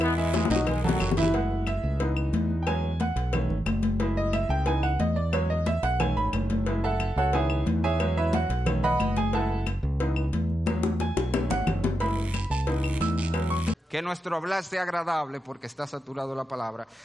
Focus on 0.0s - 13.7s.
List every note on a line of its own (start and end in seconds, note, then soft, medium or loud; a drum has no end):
0.00 0.44 E2 medium
0.00 0.11 E3 medium
0.00 0.15 G#3 medium
0.00 0.16 B3 loud
0.00 0.11 E4 medium
0.00 0.11 E5 medium
0.00 cowbell loud
0.00 high conga soft
0.00 long guiro medium
0.00 claves medium
0.16 0.45 E3 medium
0.16 0.33 E3 medium
0.16 0.32 G#3 medium
0.16 0.45 E4 medium
0.16 0.45 E5 medium
0.16 high conga soft
0.34 0.50 E3 medium
0.34 0.49 G#3 medium
0.34 cowbell medium
0.34 high bongo loud
0.34 high conga medium
0.34 short guiro medium
0.45 high bongo loud
0.50 0.96 B1 medium
0.50 0.78 D#3 medium
0.50 0.67 D#3 medium
0.50 0.66 F#3 medium
0.50 0.78 D#4 medium
0.50 0.78 D#5 medium
0.50 cowbell medium
0.50 high conga medium
0.50 short guiro medium
0.56 high bongo medium
0.67 0.84 D#3 medium
0.67 0.84 G#3 medium
0.67 cowbell loud
0.67 low conga medium
0.67 long guiro medium
0.67 claves medium
0.84 1.16 D#3 medium
0.84 1.11 F#3 medium
0.84 1.15 F#3 medium
0.84 1.12 F#4 medium
0.84 1.11 A4 medium
0.84 low conga medium
0.89 low bongo loud
1.00 1.78 F#1 medium
1.00 cowbell medium
1.00 low conga medium
1.00 short guiro medium
1.00 claves medium
1.11 low bongo loud
1.17 1.31 E3 medium
1.17 1.31 E4 loud
1.17 1.31 E5 loud
1.17 cowbell medium
1.17 low conga loud
1.17 short guiro medium
1.23 low bongo medium
1.34 1.97 G#3 medium
1.34 1.97 A3 medium
1.34 1.98 E4 medium
1.34 1.65 F#5 medium
1.34 cowbell loud
1.51 high conga soft
1.67 1.98 E5 medium
1.67 cowbell medium
1.67 high conga medium
1.67 claves medium
1.83 2.30 C#2 medium
1.83 high conga soft
2.00 2.63 E3 medium
2.00 2.64 B3 medium
2.00 2.64 D#4 medium
2.00 cowbell loud
2.00 high conga soft
2.17 high conga soft
2.17 claves medium
2.33 3.11 E2 medium
2.33 cowbell medium
2.33 high conga medium
2.50 high conga soft
2.63 2.65 G5 medium
2.67 2.89 F#3 medium
2.67 2.89 G#3 medium
2.67 2.90 C#4 medium
2.67 2.98 G#5 medium
2.67 cowbell loud
2.67 high conga soft
2.67 claves medium
2.84 high conga soft
3.00 3.31 F#5 medium
3.00 cowbell medium
3.00 high conga medium
3.16 3.47 B1 medium
3.16 cowbell medium
3.33 3.55 D#3 medium
3.33 3.56 A3 soft
3.33 3.56 C#4 medium
3.33 cowbell loud
3.33 high conga soft
3.33 low conga medium
3.33 claves medium
3.49 3.65 G#1 medium
3.49 high conga soft
3.49 low conga medium
3.66 4.44 F#1 loud
3.66 cowbell medium
3.66 high conga medium
3.66 claves medium
3.83 cowbell medium
3.83 high conga medium
4.00 4.63 G#3 medium
4.00 4.63 A3 medium
4.00 4.64 E4 medium
4.00 cowbell loud
4.00 high conga soft
4.16 4.33 D#5 medium
4.16 high conga soft
4.33 4.49 E5 medium
4.33 cowbell medium
4.33 high conga medium
4.33 claves medium
4.49 4.96 C#2 medium
4.49 4.66 G5 medium
4.49 high conga soft
4.66 4.89 E3 medium
4.66 4.89 B3 medium
4.66 4.89 D#4 medium
4.66 4.83 G#5 medium
4.66 cowbell loud
4.66 high conga soft
4.83 4.99 F#5 medium
4.83 high conga soft
4.83 claves medium
4.99 5.77 E2 medium
4.99 5.16 D#5 medium
4.99 cowbell medium
4.99 high conga medium
5.16 5.33 D5 medium
5.16 high conga soft
5.32 5.55 F#3 medium
5.32 5.55 G#3 medium
5.32 5.56 C#4 medium
5.32 5.50 C#5 medium
5.32 cowbell loud
5.32 high conga soft
5.32 claves medium
5.50 5.66 D#5 medium
5.50 high conga soft
5.66 5.83 E5 medium
5.66 cowbell medium
5.66 high conga loud
5.83 6.14 B1 medium
5.83 6.00 F#5 loud
5.83 cowbell medium
6.00 6.63 D#3 medium
6.00 6.64 A3 medium
6.00 6.64 C#4 medium
6.00 6.16 G#5 medium
6.00 cowbell loud
6.00 high conga soft
6.00 low conga medium
6.00 claves medium
6.17 6.32 G#1 medium
6.17 6.27 B5 loud
6.17 high conga soft
6.33 7.11 F#1 medium
6.33 cowbell medium
6.33 high conga medium
6.33 claves medium
6.50 cowbell medium
6.50 high conga medium
6.66 6.89 G#3 medium
6.66 6.89 A3 medium
6.66 6.90 E4 medium
6.66 cowbell loud
6.84 7.15 A4 medium
6.84 7.15 E5 medium
6.84 7.15 F#5 medium
6.84 7.15 A5 medium
6.84 high conga soft
7.00 cowbell medium
7.00 high conga medium
7.00 claves medium
7.16 7.63 C#2 medium
7.16 7.34 F#4 medium
7.16 7.33 A4 medium
7.16 7.33 C#5 medium
7.16 7.33 F#5 medium
7.16 high conga soft
7.33 7.98 D#3 medium
7.33 7.97 E3 medium
7.33 7.97 B3 medium
7.33 7.65 G#4 medium
7.33 7.65 C#5 medium
7.33 7.65 E5 medium
7.33 7.65 G#5 medium
7.33 cowbell loud
7.33 high conga soft
7.50 high conga soft
7.50 claves medium
7.66 8.44 E2 loud
7.66 cowbell medium
7.66 high conga medium
7.83 8.15 G#4 medium
7.83 8.15 C#5 medium
7.83 8.15 E5 medium
7.83 8.15 G#5 loud
7.83 high conga soft
8.00 8.48 F#3 medium
8.00 8.48 G#3 medium
8.00 8.49 C#4 medium
8.00 cowbell loud
8.00 high conga soft
8.00 claves medium
8.17 8.34 E4 medium
8.17 8.34 B4 medium
8.17 8.34 C#5 medium
8.17 8.33 E5 medium
8.17 high conga soft
8.33 8.65 F#4 medium
8.33 8.65 F#5 medium
8.33 cowbell medium
8.33 high conga loud
8.49 8.96 B1 medium
8.49 cowbell medium
8.66 8.89 D#3 medium
8.66 8.89 A3 medium
8.66 8.90 C#4 medium
8.66 cowbell loud
8.66 high conga soft
8.66 low conga medium
8.66 claves medium
8.83 9.15 B4 medium
8.83 9.15 D#5 medium
8.83 9.15 F#5 medium
8.83 9.15 B5 loud
8.83 high conga soft
8.83 low conga medium
9.00 9.78 F#1 loud
9.00 cowbell medium
9.00 high conga medium
9.00 claves medium
9.16 9.33 G#4 medium
9.16 9.33 G#5 medium
9.16 cowbell medium
9.16 high conga medium
9.33 9.56 G#3 medium
9.33 9.56 A3 medium
9.33 9.56 E4 medium
9.33 9.65 A4 medium
9.33 9.65 E5 medium
9.33 9.65 F#5 medium
9.33 9.65 A5 medium
9.33 cowbell loud
9.33 high conga soft
9.50 high conga soft
9.66 cowbell medium
9.66 high conga medium
9.66 claves medium
9.83 10.30 C#2 loud
9.83 high conga soft
10.00 10.23 E3 medium
10.00 10.23 B3 medium
10.00 10.23 D#4 medium
10.00 cowbell loud
10.00 high conga soft
10.16 high conga soft
10.16 claves medium
10.33 11.11 E2 loud
10.33 cowbell medium
10.33 high conga medium
10.50 high conga soft
10.66 10.89 F#3 medium
10.66 10.90 G#3 medium
10.66 10.90 C#4 medium
10.66 cowbell loud
10.66 high bongo medium
10.66 high conga medium
10.66 claves medium
10.83 high bongo medium
10.83 high conga medium
11.00 11.47 G#5 medium
11.00 cowbell medium
11.00 high bongo medium
11.00 high conga medium
11.16 11.48 B1 medium
11.16 cowbell medium
11.16 high bongo medium
11.33 11.81 D#3 medium
11.33 11.81 A3 soft
11.33 11.82 C#4 medium
11.33 cowbell loud
11.33 low bongo loud
11.33 claves medium
11.50 11.66 G#1 medium
11.50 11.67 F#5 medium
11.50 low bongo medium
11.50 low conga medium
11.67 12.45 F#1 medium
11.67 cowbell medium
11.67 low bongo medium
11.67 low conga medium
11.67 claves medium
11.84 cowbell medium
11.84 low bongo loud
11.84 low conga medium
12.00 12.23 G#3 medium
12.00 12.23 A3 medium
12.00 12.23 E4 medium
12.00 12.47 B5 loud
12.00 cowbell loud
12.00 high conga soft
12.00 long guiro medium
12.18 high conga soft
12.34 cowbell medium
12.34 high conga medium
12.34 short guiro medium
12.34 claves medium
12.50 12.97 C#2 medium
12.50 12.67 A5 medium
12.50 high conga soft
12.50 short guiro medium
12.67 13.30 E3 medium
12.67 13.31 B3 soft
12.67 13.31 D#4 medium
12.67 cowbell loud
12.67 high conga soft
12.67 long guiro medium
12.84 high conga soft
12.84 claves medium
13.00 13.74 E2 medium
13.00 13.47 E6 loud
13.00 cowbell medium
13.00 high conga medium
13.00 short guiro medium
13.18 high conga soft
13.18 short guiro medium
13.34 13.56 F#3 medium
13.34 13.56 G#3 medium
13.34 13.57 C#4 medium
13.34 cowbell loud
13.34 high conga soft
13.34 long guiro medium
13.34 claves medium
13.50 13.67 C#6 medium
13.50 high conga soft
13.67 cowbell medium
13.67 high conga loud
13.67 short guiro medium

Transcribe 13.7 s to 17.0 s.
Que nuestro hablar sea agradable porque está saturado la palabra.